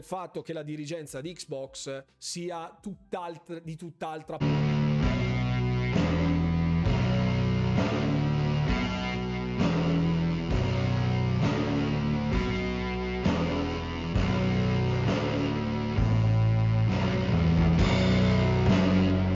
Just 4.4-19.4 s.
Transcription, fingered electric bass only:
4.40 4.98 D1 medium
5.03 5.90 B1 loud
5.94 6.81 E1 loud
6.86 7.73 B0 medium
7.77 8.64 D1 medium
8.68 9.55 B1 medium
9.59 10.46 E1 medium
10.51 11.38 B0 loud
11.42 12.29 D1 medium
12.33 13.20 B1 loud
13.24 14.11 E1 medium
14.16 15.03 B0 loud
15.06 15.93 D1 medium
15.98 16.84 A1 medium
16.88 17.30 B0 medium
17.34 17.75 E1 loud
17.79 18.65 B0 loud
18.69 19.35 F#1 medium

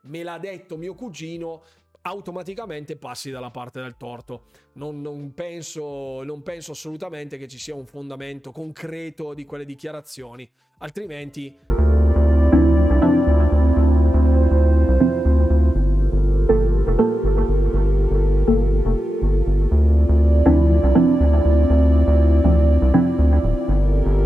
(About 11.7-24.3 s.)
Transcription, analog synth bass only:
11.78 12.11 D2 loud
12.15 12.49 D2 loud
12.52 12.86 D2 medium
12.90 13.00 C2 loud
13.27 13.47 D2 medium
13.51 13.72 D2 medium
13.76 14.10 D2 loud
14.14 14.47 D2 loud
14.51 14.84 D2 medium
14.88 14.98 C2 loud
15.25 15.45 D2 medium
15.50 15.70 D2 medium
15.75 16.08 G1 loud
16.12 16.45 G1 loud
16.49 16.83 G1 medium
16.87 16.96 F1 medium
17.23 17.43 G1 medium
17.48 17.68 G1 medium
17.73 18.06 G1 loud
18.10 18.44 G1 loud
18.47 18.81 G1 medium
18.85 18.95 F1 loud
19.22 19.42 G1 medium
19.46 19.66 G1 medium
19.71 20.05 D2 loud
20.09 20.42 D2 loud
20.46 20.79 D2 medium
20.83 20.93 C2 loud
21.20 21.40 D2 medium
21.45 21.65 D2 medium
21.70 22.03 D2 loud
22.07 22.40 D2 loud
22.44 22.78 D2 medium
22.82 22.91 C2 medium
23.18 23.38 D2 medium
23.43 23.53 D1 loud
23.68 24.02 G1 loud
24.05 24.25 G1 loud

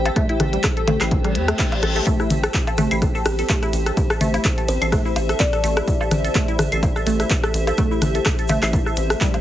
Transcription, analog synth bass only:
0.40 0.58 A1 loud
0.88 0.97 A1 medium
1.01 1.37 A1 medium
1.35 1.53 E2 medium
1.83 2.00 A1 medium
2.30 2.48 A1 loud
2.78 2.87 A1 medium
2.91 3.07 A1 medium
3.26 3.43 A1 medium
3.73 3.91 A1 medium
4.21 4.38 A1 loud
4.69 4.78 A1 medium
4.82 4.98 A1 medium
5.16 5.34 A1 medium
5.64 5.81 A1 medium
6.11 6.29 A1 loud
6.59 6.68 A1 medium
6.72 6.88 A1 medium
7.07 7.24 A1 medium
7.54 7.72 A1 medium
8.02 8.19 A1 loud
8.49 8.59 A1 medium
8.63 8.79 A1 medium
8.97 9.15 A1 medium

